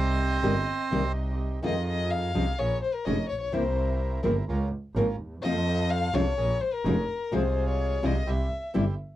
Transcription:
Already playing: C2 C4 D#4 G4 C5 D#5
0.42 G1 C3 D#3 G3 C4 D#4 G4
0.91 C2 C3 D#3 G3 C4 D#4 G4
1.62 F2 C3 D#3 G#3 C4 D#4 F4 G#4 D#5
1.87 D#5
2.11 F5
2.34 C2 F3 G#3 C#4 D#4 F4 G#4
2.58 A#1 C#4 G#4 A#4 C#5
2.82 C5
2.94 A#4
3.05 F1 F3 G#3 C#4 F4 G#4 A#4 D#5
3.29 A#1 C#5
3.41 C#5
3.52 C2 C3 E3 A#3 C4 E4 A#4 C5
4.23 G1 C#3 F3 A#3 C4 E4 F4 A#4
4.48 C#2 C#4 F4 A#4
4.95 G#1 C#3 F3 A#3 C#4 F4 A#4
5.19 D#2
5.42 F2 C3 F3 A3 C4 F4 A4 D#5
5.90 F5
6.13 C2 F3 G#3 C4 C#4 F4 A4 C#5
6.37 A#1 C#4 G#4 A#4
6.61 C5
6.73 A#4
6.84 F1 F3 G#3 C#4 F4 G#4 A#4
7.32 C2 C3 F3 G#3 C4 F4 G#4 C5
7.68 C#5
8.03 C2 C3 E3 G3 C4 E4 F4 G#4 D#5
8.26 C2 C4 E4 G4 E5
8.74 G1 C3 E3 G3 C4 E4 G4

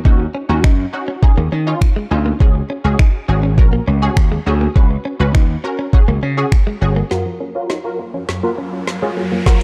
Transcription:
0.05 D#2 C#4 D#4 F#4, kick
0.20 muted clean electric guitar stroke
0.35 C#4
0.49 D#2 C#4 D#4 F#4
0.64 F#2 D#4, finger snap, kick
0.93 C#4 D#4 F#4, muted clean electric guitar stroke
1.08 C#4
1.22 C#4 D#4 G#4, muted clean electric guitar stroke, kick
1.37 D#2 A#3
1.52 D#3 C#4
1.67 C#4 D#4 F4
1.81 finger snap, kick
1.96 G#3
2.11 D2 C#4 D#4 F4, muted clean electric guitar stroke
2.26 A#3
2.40 C#2 C#4 F#4 G#4, kick
2.55 muted clean electric guitar stroke
2.70 C#4
2.84 C#2 C#4 F#4 G#4
2.99 D#4, finger snap, kick
3.28 G#1 C#4 F#4 G#4, muted clean electric guitar stroke
3.43 C#4
3.58 A#1 C#4 F#4 A#4, muted clean electric guitar stroke, kick
3.73 A#3
3.88 C#2 C#4
4.02 C#4 F#4 G#4
4.17 D#2, finger snap, kick
4.32 G#3
4.46 D2 C#4 F#4 G#4, muted clean electric guitar stroke
4.61 A#3
4.75 C#2 C#4 F#4 B4, kick
4.91 muted clean electric guitar stroke
5.05 C#4
5.20 C#2 C#4 F#4 B4
5.35 D#2 D#4, finger snap, kick
5.64 C#4 F#4 A#4, muted clean electric guitar stroke
5.79 C#4
5.93 C#4 F#4 G#4, muted clean electric guitar stroke, kick
6.08 C#2 A#3
6.23 C#3 C#4
6.37 C#4 F#4 G#4
6.52 finger snap, kick
6.67 G#3
6.81 G1 C#4 F#4 G#4, muted clean electric guitar stroke
6.96 A#3
7.11 F#2 F#3 F4 F#4 A#4 F5, snare, riser
7.26 F3, muted clean electric guitar stroke
7.40 A#3 C#4
7.55 C#4 F4 F#4 A#4
7.70 D#4, snare
7.84 F4 F#4 A#4
7.99 A#3, muted clean electric guitar stroke
8.14 F3 C#4
8.29 F#2, muted clean electric guitar stroke, snare
8.43 F3 A#3 F4 F#4 A#4
8.58 C#4
8.73 C#4
8.87 snare
9.02 G#3 C#4 F4 F#4 G#4
9.17 A#3, muted clean electric guitar stroke
9.32 F3 A#3
9.46 F#2 D#4 F4 F#4 A#4, kick, snare

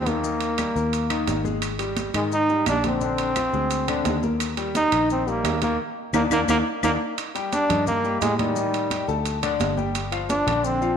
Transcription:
Already playing: D#2
0.06 D#3 A#3 D#4, high conga, high timbale, maracas
0.23 D#3 D#4, high conga, maracas
0.41 high conga, high timbale, maracas
0.58 G3 G4, high conga, high timbale, low timbale, claves, maracas
0.75 D#2 A#3 A#4, high conga, maracas
0.93 high conga, high timbale, maracas
1.10 D#3 D#4, high conga, high timbale, claves, maracas
1.27 G#1, high conga, high timbale, low timbale, maracas
1.44 G#3 G#4, high conga, maracas
1.62 high conga, high timbale, claves, maracas
1.79 G3 G4, high conga, high timbale, maracas
1.97 high conga, high timbale, low timbale, maracas
2.14 G#2 D#3 G#3 D#4, high conga, high timbale, claves, maracas
2.32 D#4, high conga, maracas
2.49 G3 G4, high conga, maracas
2.66 A#1 D4, high conga, high timbale, low timbale, claves, maracas
2.84 D3 C4 D4, high conga, high timbale, maracas
3.01 D3 D4, high conga, maracas
3.18 high conga, high timbale, maracas
3.36 F3 F4, high conga, high timbale, low timbale, claves, maracas
3.53 D2 G#3 G#4, maracas
3.71 high conga, high timbale, maracas
3.88 D3 D4, high conga, high timbale, claves, maracas
4.05 D#2, high conga, high timbale, low timbale, maracas
4.23 A#3 A#4, high conga, maracas
4.40 high conga, high timbale, claves, maracas
4.57 G3 G4, high conga, high timbale, maracas
4.75 D#4, high conga, high timbale, low timbale, maracas
4.92 A#1 D#3 D#4, high timbale, claves, maracas
5.10 C4, high conga, maracas
5.27 G3 A#3 G4, high conga, maracas
5.44 D#2, high conga, high timbale, low timbale, claves, maracas
5.62 D#3 A#3 D#4, high conga, high timbale, maracas
6.13 D#2 A#3 D4 D#4, high conga, high timbale, claves, maracas
6.30 D#2 A#3 D4 D#4, high conga, high timbale, claves, maracas
6.48 D#2 A#3 D4 D#4, high conga, high timbale, claves, maracas
6.83 D#2 A#3 D4 D#4, high conga, high timbale, claves, maracas
7.18 high conga, high timbale, maracas
7.35 G3 G4 G5, high conga, high timbale, maracas
7.53 D4, high conga, high timbale, low timbale, maracas
7.69 G2 D#3 D#4 D#5, high conga, low conga, high timbale, maracas
7.87 A#3, high conga, low conga, maracas
8.04 G3 G4 G5, high conga, maracas
8.21 A2 G#3, high conga, high timbale, low timbale, maracas
8.39 D#3 G3 D#4 D#5, high conga, high timbale, maracas
8.56 D#3 D#4 D#5, maracas
8.73 high conga, high timbale, maracas
8.90 G3 G4 G5, high conga, high timbale, low timbale, maracas
9.07 D2 A3 A4 A5, high conga, maracas
9.25 high conga, high timbale, maracas
9.42 D3 D4 D5, high conga, high timbale, maracas
9.60 G1, high conga, high timbale, low timbale, maracas
9.77 G3 G4 G5, high conga, maracas
9.95 high conga, high timbale, maracas
10.12 F3 F4 F5, high conga, high timbale, maracas
10.30 D4, high conga, high timbale, low timbale, maracas
10.47 A#1 D3 D4 D5, high conga, low conga, high timbale, maracas
10.64 C4, high conga, maracas
10.81 F3 F4 F5, high conga, maracas

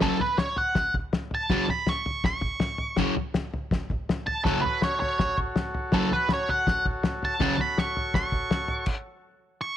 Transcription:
0.00 F#2 C#3 F#3 A4, kick, snare, floor tom
0.20 B4, floor tom
0.38 C#5, snare, floor tom
0.57 F#5, floor tom
0.75 kick, snare, floor tom
0.94 kick, floor tom
1.13 snare, floor tom
1.31 A5, floor tom
1.50 F#2 C#3 F#3, kick, snare, floor tom
1.69 B5, floor tom
1.87 C#6, snare, floor tom
2.06 floor tom
2.24 C#6, kick, snare, floor tom
2.41 kick, floor tom
2.60 snare, floor tom
2.78 floor tom
2.96 F#2 C#3 F#3, kick, snare, floor tom
3.16 floor tom
3.34 snare, floor tom
3.54 floor tom
3.71 kick, snare, floor tom
3.90 kick, floor tom
4.09 snare, floor tom
4.27 A5, floor tom
4.44 F#2 C#3 F#3 F#4 A4 C#5, kick, snare, floor tom
4.62 B4, floor tom
4.82 C#5, snare, floor tom
5.00 C#5, floor tom
5.19 kick, snare, floor tom
5.38 kick, floor tom
5.56 snare, floor tom
5.74 floor tom
5.92 F#2 C#3 F#3 A4, kick, snare, floor tom
6.11 B4, floor tom
6.29 snare, floor tom
6.33 C#5
6.49 F#5, floor tom
6.67 kick, snare, floor tom
6.86 kick, floor tom
7.03 snare, floor tom
7.23 A5, floor tom
7.40 F#2 C#3 F#3 F#4 A4 C#5, kick, snare, floor tom
7.58 B5, floor tom
7.78 C#6, snare, floor tom
7.97 floor tom
8.14 C#6, kick, snare, floor tom
8.32 kick, floor tom
8.51 snare, floor tom
8.68 floor tom
8.86 kick, crash
9.61 C#6

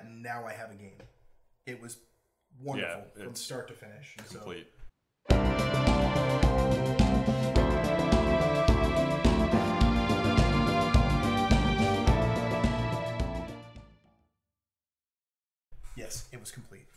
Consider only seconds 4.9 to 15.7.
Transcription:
5.29 C2 G3 C4 D4 E4 A#4 D5 E5 G5 C6, kick, closed hi-hat
5.45 muted clean electric guitar stroke, closed hi-hat
5.58 C3, muted clean electric guitar stroke, closed hi-hat, muted conga
5.73 C3 G3 C4 E4 C5, closed hi-hat
5.87 C2, kick, snare, high conga
6.01 G3 C4 E4 A#4, closed hi-hat
6.15 C3, muted clean electric guitar stroke, closed hi-hat, low conga
6.29 muted clean electric guitar stroke, closed hi-hat
6.43 C2 C4 C5, kick, closed hi-hat, muted conga
6.58 G3 C4 E4 C5, closed hi-hat
6.71 C3 G3 C4 E4 C5, closed hi-hat, muted conga
6.86 muted clean electric guitar stroke, closed hi-hat
6.99 C2 G3 C4 E4 C5, kick, snare, high conga
7.14 muted clean electric guitar stroke, closed hi-hat, high conga
7.26 C3, muted clean electric guitar stroke, open hi-hat, high conga
7.41 G3 C4 E4 A#4, closed hi-hat
7.55 D2 F3 C4 D4 E4 A4 C5 D5 E5 D6, kick, closed hi-hat
7.70 muted clean electric guitar stroke, closed hi-hat
7.83 D3, muted clean electric guitar stroke, closed hi-hat, muted conga
7.97 D3 F3 C4 E4 C5, closed hi-hat
8.12 D2, kick, snare, high conga
8.25 F3 C4 E4 A4, closed hi-hat
8.39 D3, muted clean electric guitar stroke, closed hi-hat, low conga
8.54 muted clean electric guitar stroke, closed hi-hat
8.68 D2, kick, closed hi-hat, muted conga
8.83 F3 C4 E4 C5, closed hi-hat
8.96 D3 F3 C4 E4 C5, closed hi-hat, muted conga
9.10 muted clean electric guitar stroke, closed hi-hat
9.24 D2 F3 C4 E4 C5, kick, snare, high conga
9.39 muted clean electric guitar stroke, closed hi-hat, high conga
9.51 G2 F3 A#3 D4 F4 G4 F5 G5 D6, open hi-hat, high conga
9.66 A#3 D4 F4 A#4, closed hi-hat
9.81 A#3 D4 F4 A#4, kick, closed hi-hat
9.95 muted clean electric guitar stroke, closed hi-hat
10.09 G2, muted clean electric guitar stroke, closed hi-hat, muted conga
10.24 G2 A#3 D4 F4 C5, closed hi-hat
10.37 G1, kick, snare, high conga
10.52 A#3 D4 F4 A#4, closed hi-hat
10.66 G2, closed hi-hat, low conga
10.81 muted clean electric guitar stroke, closed hi-hat
10.94 G1, muted clean electric guitar stroke, kick, closed hi-hat, muted conga
11.10 A#3 D4 F4 C5, closed hi-hat
11.22 G2 A#3 D4 F4 G4 C5 G5, closed hi-hat
11.37 muted clean electric guitar stroke, closed hi-hat
11.50 G1 A#3 D4 F4 C5, kick, snare, high conga
11.66 muted clean electric guitar stroke, closed hi-hat, high conga
11.78 G2, muted clean electric guitar stroke, snare, open hi-hat, high conga
11.94 A#3 D4 F4 A#4, closed hi-hat
12.06 A#1 F3 A#3 D4 E4 A4 D5 E5 A5, kick, closed hi-hat
12.22 muted clean electric guitar stroke, closed hi-hat
12.35 A#2, muted clean electric guitar stroke, closed hi-hat, muted conga
12.50 A#2 F3 A#3 D4 A#4, closed hi-hat
12.64 A#1, kick, snare, high conga
12.79 F3 A#3 D4 A4, closed hi-hat
12.91 A#2, muted clean electric guitar stroke, closed hi-hat, low conga
13.06 muted clean electric guitar stroke, closed hi-hat
13.20 F2, kick, closed hi-hat, muted conga
13.34 F3 A#3 D4 A#4, closed hi-hat
13.47 A#2 F3 A#3 D4 A#4 D5, closed hi-hat, muted conga
13.63 muted clean electric guitar stroke, closed hi-hat
13.75 G#1 F3 A#3 D4 A#4, kick, snare, high conga
13.90 muted clean electric guitar stroke, high tom
14.04 A1, muted clean electric guitar stroke, mid tom, high conga
14.19 F3 A#3 D4 A4, floor tom

